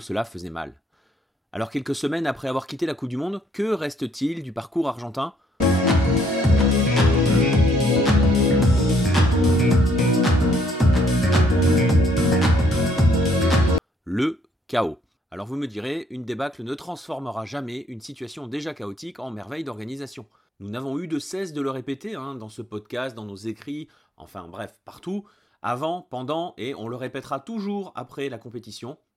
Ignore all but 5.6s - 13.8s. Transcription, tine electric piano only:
5.62 F#3 C#4 E4 C#5
6.04 F#3 C#4 E4 A#4
6.59 G#3 C#4 E4 B4
7.13 G#3 C#4 E4 B4
7.95 G#3 C#4 E4 B4
8.23 G#3 C#4 E4 B4
8.77 F#3 B3 D#4 A#4
9.31 F#3 B3 D#4 A#4
9.98 F#3 B3 D#4 B4
10.41 F#3 B3 D#4 A#4
10.95 F#3 B3 D#4 A#4
11.49 F#3 B3 D#4 A#4
12.31 F#3 B3 D#4 A#4
13.13 F#3 C#4 E4 A#4
13.67 F#3 C#4 E4 A#4

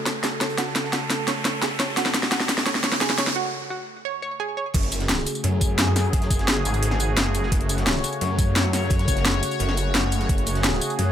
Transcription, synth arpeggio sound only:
0.06 C#5
0.24 G#4
0.41 C#5
0.58 F#4
0.93 F#4
1.28 C#5
1.45 C#5
1.62 G#4
1.80 C#5
1.97 F#4
2.32 F#4
2.66 C#5
2.84 C#5
3.01 G#4
3.18 C#5
3.36 F#4
3.70 F#4
4.05 C#5
4.22 C#5
4.40 G#4
4.57 C#5

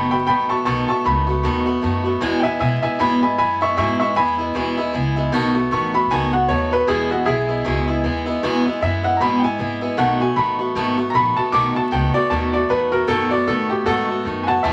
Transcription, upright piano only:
0.11 G5 B5
0.27 G5 B5
0.49 A5 C#6
0.65 A5 C#6
0.89 A5 C#6
1.06 B5
2.40 E5 G5
2.44 G#5
2.60 E5 G#5
2.83 E5 G#5
3.00 G#5 B5
3.22 G#5 B5
3.38 G#5 B5
3.62 E5 C#6
3.78 E5 C#6
4.00 E5 C#6
4.16 G#5 B5
5.72 C#6
5.95 B5
6.11 G#5
6.33 F#5
6.49 C#5
6.73 B4
6.88 G#4
7.11 F#4
7.25 E4 G#4
8.82 E5
9.04 F#5
9.17 A#5
9.21 B5
9.39 G5
9.44 G#5
9.98 F#5
10.21 G#5
10.36 B5
11.10 A#5
11.15 B5
11.37 A5
11.52 D6
11.76 A5
11.92 G5
12.14 D5
12.30 A5
12.54 D5
12.70 B4
12.92 A#4
13.08 A4
13.31 D5
13.48 A4
13.70 G4
13.86 F#4 A4
14.43 F#5 G#5
14.48 A5
14.63 E5 A5

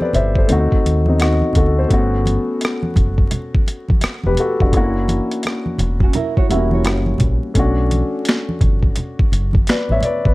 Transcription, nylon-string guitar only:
6.03 C#4 F#4
6.15 E4 A#4
6.37 F#4 C#5
6.50 E4 A#4
6.73 F#4 C#5

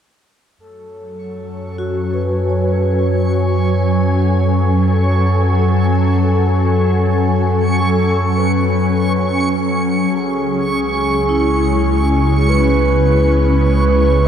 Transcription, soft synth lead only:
0.60 A4
2.63 B4
2.72 A4
2.82 G#4
2.91 A4
3.01 C#5
5.43 F#4
7.80 A4
8.38 B4
10.14 G#4
12.49 B4

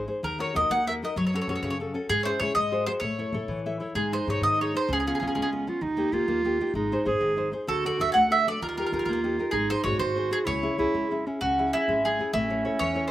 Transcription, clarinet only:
3.95 D#4
4.91 C#4
5.69 F4
5.82 D#4
6.13 F4
6.76 D#4
7.07 G#4
7.68 F#4
8.61 F4
9.53 D#4
9.85 F#4
10.45 E4
10.79 E4
11.27 C#4
11.41 C#4
12.36 C#4

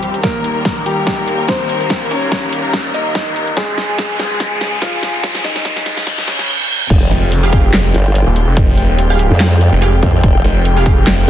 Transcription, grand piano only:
Already playing: G3 G4
0.24 A#3 A#4
0.86 G3 G4
1.48 C4 C5
2.11 C#4 C#5
2.94 D#4 D#5
3.57 G#3 G#4
4.19 G#3 G#4
4.82 F3 F4
5.44 D#3 D#4
6.28 C#3 C#4

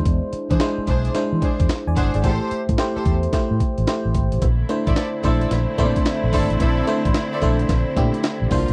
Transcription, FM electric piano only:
Already playing: G#3 D4 E4 C5
0.60 G#3 D4 E4 C5
1.15 G#3 D4 E4 C5
1.87 D5 G#5
1.97 C5 F#5
2.15 G#4 D5
2.24 A3 E4 G4 C5
2.78 A3 E4 G4 C5
3.33 A3 E4 G4 C5
3.87 A3 E4 G4 C5
4.69 A3 D4 E4 C5
5.24 A3 D4 E4 C5
5.78 A3 C4 E4 C5
5.85 D4
6.33 A3 D4 E4 C5
6.87 A3 D4 E4 C5
7.42 A3 D4 E4 C5
7.96 A3 D4 E4 G4
8.51 A#3 D4 E4 C5
8.58 F4

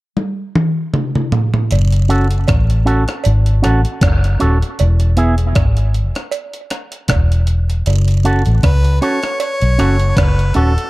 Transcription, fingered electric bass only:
1.72 F#1
2.49 A1
3.26 G#1
3.65 A1
4.02 F#1
4.42 D#1
4.80 E1
5.56 G#1
7.09 E1
7.87 F#1
8.47 A1
8.64 C#2
9.62 B1
9.80 F#1
10.17 F#1
10.56 D#1

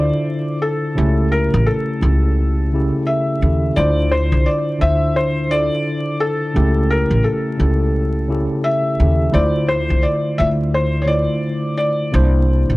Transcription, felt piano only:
Already playing: D5
0.62 A4
1.32 A#4
1.66 A4
3.06 E5
3.76 D5
4.12 C5
4.46 D5
4.81 E5
5.16 C5
5.51 D5
6.20 A4
6.90 A#4
7.24 A4
8.64 E5
9.34 D5
9.68 C5
10.03 D5
10.38 E5
10.74 C5
11.02 C#5
11.08 D5
11.77 D5

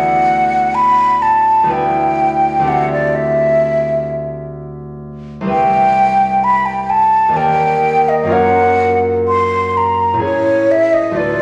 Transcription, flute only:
Already playing: F#5
0.75 B5
1.22 A5
1.71 G5
2.68 F#5
2.92 D5
3.15 E5
5.49 G5
6.44 B5
6.66 G5
6.90 A5
7.37 G5
8.09 D#5
8.33 F#5
9.28 C6
9.77 A#5
10.24 C#5
10.71 E5
10.93 D#5
11.17 D5

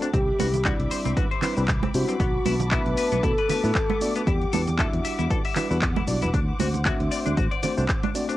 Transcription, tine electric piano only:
0.01 A3 C4 D4 F#4 C5
0.39 G3 C4 D4 E4 B4
0.64 G3 C4 D4 E4 D5
1.16 G3 C4 D4 E4 B4
1.42 G3 C4 D4 E4 B4
1.57 G3 C4 D4 E4 B4
1.94 G3 C4 D4 E4 C5
2.09 G3 C4 D4 E4 B4
2.45 A3 B3 D4 F#4 B4
2.72 A3 B3 D4 F#4 E5
3.24 A3 B3 D4 F#4 B4
3.49 A3 B3 D4 F#4 B4
3.63 A3 B3 D4 F#4 B4
4.01 A3 B3 D4 F#4 D5
4.15 A3 B3 D4 F#4 B4
4.53 G3 D4 E4 F#4 B4
4.78 G3 D4 E4 F#4 E5
5.30 G3 D4 E4 F#4 B4
5.56 G3 D4 E4 F#4 B4
5.70 G3 D4 E4 F#4 B4
6.07 G3 D4 E4 F#4 D5
6.22 G3 D4 E4 F#4 B4
6.59 A3 C4 D4 F#4 C5
6.85 A3 C4 D4 F#4 E5
7.37 A3 C4 D4 F#4 C5
7.63 A3 C4 D4 F#4 C5
7.77 A3 C4 D4 F#4 C5
8.14 A3 C4 D4 F#4 D5
8.29 A3 C4 D4 F#4 C5

